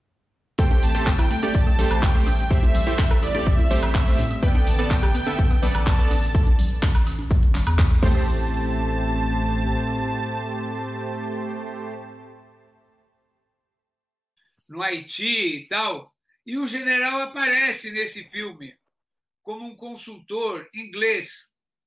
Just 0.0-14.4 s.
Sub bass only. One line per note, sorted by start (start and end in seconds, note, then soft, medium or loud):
0.83 1.14 A1 loud
1.19 1.28 G1 medium
1.55 1.86 A1 medium
1.91 2.00 A1 loud
2.27 2.58 A1 medium
2.75 2.84 A1 medium
3.11 3.42 A1 medium
3.47 3.78 A1 loud
3.83 4.14 A1 medium
4.19 4.28 A2 medium
4.67 4.98 A1 loud
5.03 5.12 G1 medium
5.39 5.70 A1 loud
5.75 5.84 A1 loud
6.11 6.42 A1 medium
6.59 6.68 A1 medium
6.95 7.26 A1 medium
7.31 7.62 G1 medium
7.67 7.98 E2 loud
8.03 9.67 A1 loud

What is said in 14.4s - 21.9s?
no Haiti e tal. E o general aparece nesse filme como um consultor inglês,